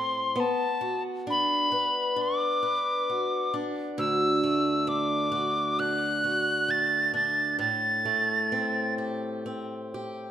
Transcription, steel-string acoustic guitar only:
Already playing: A2 C4 E4 A4
0.36 B3
0.81 F#4
1.27 D4
1.72 B4
2.16 D4
2.63 B4
3.10 F#4
3.54 D4
3.98 D2
4.43 A3
4.87 D4
5.32 F#4
5.79 D4
6.24 F#4
6.68 A3
7.14 D4
7.59 A2
8.05 A3
8.52 C4
8.98 G4
9.46 C4
9.94 G4

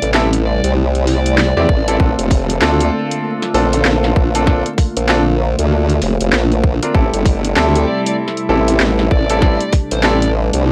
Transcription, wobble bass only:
0.02 A1
0.64 C2
1.57 E2
1.69 A1
2.00 A#1
2.18 F1
2.62 D2
3.54 A#1
3.85 A#1
4.16 A#1
4.97 A#1
5.59 D2
6.02 F1
6.21 F1
6.33 A#1
6.95 A1
7.13 G1
7.57 D2
8.49 A1
8.80 A1
9.11 A1
9.92 A1
10.54 C2

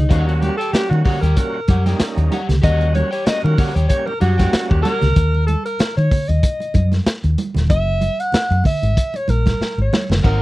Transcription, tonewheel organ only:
0.09 G3 A#3 C#4 F#4
0.73 G3 A#3 C#4 F#4
1.36 G3 A#3 C#4 F#4
1.68 C#4 G4
1.86 G3 A#3 C#4 D#4
2.63 G3 A#3 C#4 F#4
3.26 G3 A#3 C#4 F#4
3.89 G3 A#3 C#4 G4
4.21 C#4 F#4
4.38 G3 A#3 C#4 F#4
10.23 F#3 A#3 C4 D#4

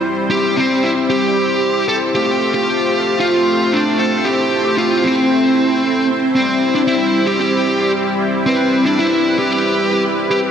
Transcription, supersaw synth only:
Already playing: G3 C4 E4 C5
2.15 A3 F4 C5
4.25 E4
6.36 G3
8.47 B4

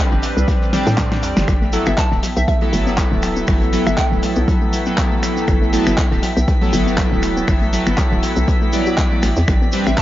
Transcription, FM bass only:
0.12 G1
0.37 C2
0.87 A2
1.23 E2
1.37 G1
1.48 G1
1.87 G1
2.12 D1
2.37 B1
2.73 G1
3.12 D1
3.48 G1
3.87 G1
4.12 D1
4.37 B1
5.48 G1
5.87 G1
6.12 D1
6.37 B1
6.73 G1
7.12 D1
7.48 G1
7.87 G1
8.12 D1
8.37 B1
9.23 A1
9.37 E2
9.48 A1
9.87 A1

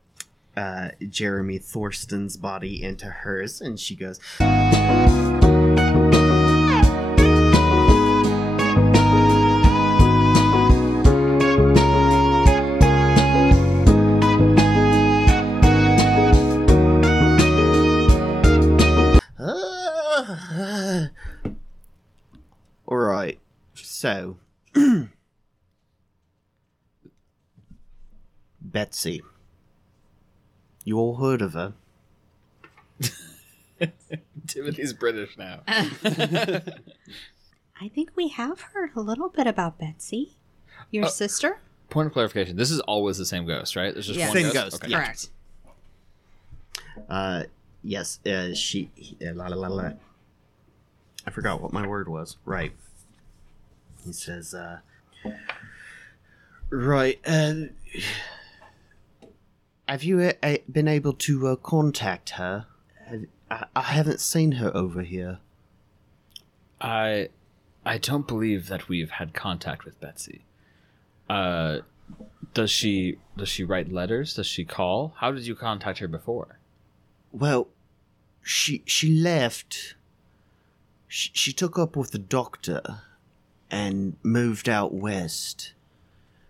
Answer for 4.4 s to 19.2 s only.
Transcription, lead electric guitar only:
Already playing: F#4
5.78 F#5
6.13 D#5
7.18 D#5
7.53 B4
8.59 C#5
8.94 A#4
9.65 B4
11.41 C#5
11.77 A#4
12.47 G#4
12.83 G#4
14.22 B4
14.58 G#4
15.28 F#4
15.63 F#4
17.03 F#5
17.39 D#5
18.44 F5
18.79 D#5

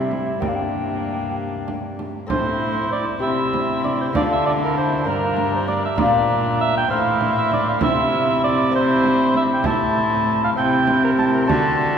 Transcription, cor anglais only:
Already playing: E4
0.13 E4
0.43 D4
2.30 C5
2.92 D5
3.22 E5
3.84 D5
4.01 C5
4.16 D5
4.32 E5
4.46 D5
4.64 A#4
4.78 C5
5.09 A#4
5.56 C5
5.68 D5
5.85 E5
5.99 D5
6.61 E5
6.77 G5
6.90 F5
7.37 E5
7.53 D5
7.69 F5
7.83 E5
8.44 D5
8.75 C5
9.36 E5
9.53 G5
9.66 A5
10.44 F5
10.58 G5
11.04 A#4
11.19 A5
11.34 A#4
11.47 A5

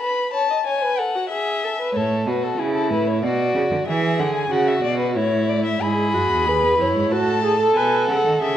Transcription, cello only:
1.94 A2
2.26 B2
2.58 C#3
2.90 A2
3.23 B2
3.55 C#3
3.71 D3
3.88 E3
4.20 D3
4.52 C#3
4.84 B2
5.17 A2
5.82 G#2
6.14 F#2
6.30 E2
6.46 D#2
6.63 E2
6.79 F#2
6.95 G#2
7.12 A2
7.77 B2
8.09 C#3
8.26 D#3
8.42 C#3

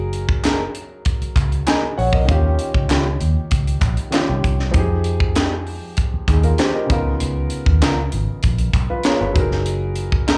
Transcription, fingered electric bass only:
Already playing: F#1
1.22 muted fingered electric bass stroke
1.36 C#2
1.98 A#1
2.29 D#2
2.75 C#2
2.91 C#2
3.21 D#2
3.52 C#2
3.82 A#1
4.29 C2
4.45 C2
4.75 F2
6.14 muted fingered electric bass stroke
6.28 D#2
6.90 C#2
7.21 C#2
7.67 D#2
7.82 C#2
8.13 G#1
8.44 A#1
8.74 B1
9.21 G1
9.36 F#1

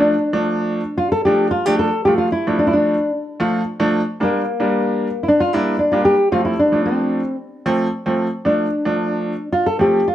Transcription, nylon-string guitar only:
Already playing: D4
0.98 F4
1.12 A4
1.25 G4
1.51 F4
1.66 G4
1.79 A4
2.05 G4
2.18 F4
2.32 E4
2.59 D4
2.67 E4
2.73 D4
4.23 A#3
5.23 E4
5.28 D4
5.40 F4
5.53 E4
5.79 D4
5.92 F4
6.05 G4
6.32 F4
6.45 E4
6.59 D4
6.86 C4
8.46 D4
9.53 F4
9.66 A4
9.81 G4
10.08 F4

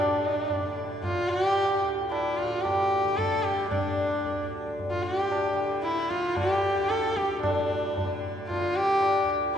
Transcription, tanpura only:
Already playing: D2 A2 D3
0.59 D3
1.21 D3
1.83 D2
2.43 A2
3.04 D3
3.67 D3
4.30 D2
4.93 A2
5.53 D3
6.15 D3
6.76 D2
7.37 A2
7.99 D3
8.60 D3
9.22 D2

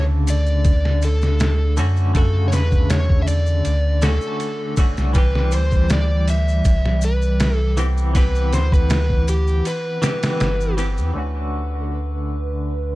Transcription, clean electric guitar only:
Already playing: C#3 D3 A3 F#4
1.77 D3 A3 C#4 F#4
2.13 C#3 D3 A3
2.18 F#4
4.02 D3 A3 C#4 F#4
4.77 D3 A3 C#4 F#4
5.13 E3 G3 C4
5.18 G4
7.77 E3 B3 C4 G4
8.13 E3 B3 C4
8.18 G4
10.02 E3 B3 C4 G4
10.77 E3 B3 C4 G4
11.14 D3 A3 C#4
11.18 F#4

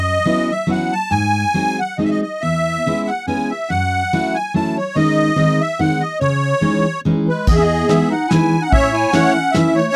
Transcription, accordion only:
Already playing: D#5
0.51 E5
0.71 F#5
0.93 A5
1.11 G#5
1.79 F#5
1.98 D#5
2.04 E5
2.10 D#5
2.22 D#5
2.41 E5
3.07 F#5
3.27 G#5
3.50 E5
3.69 F#5
4.34 G#5
4.55 A5
4.77 C#5
4.96 D#5
5.61 E5
5.80 F#5
6.01 D#5
6.20 C#5
7.29 B4
7.47 G#4 D#5
7.55 E5
7.62 D#5
7.88 E5
8.11 F#5
8.29 G#5
8.62 F#5
8.72 C#5 E5
8.94 G#5
9.12 F#5
9.52 E5
9.75 C#5

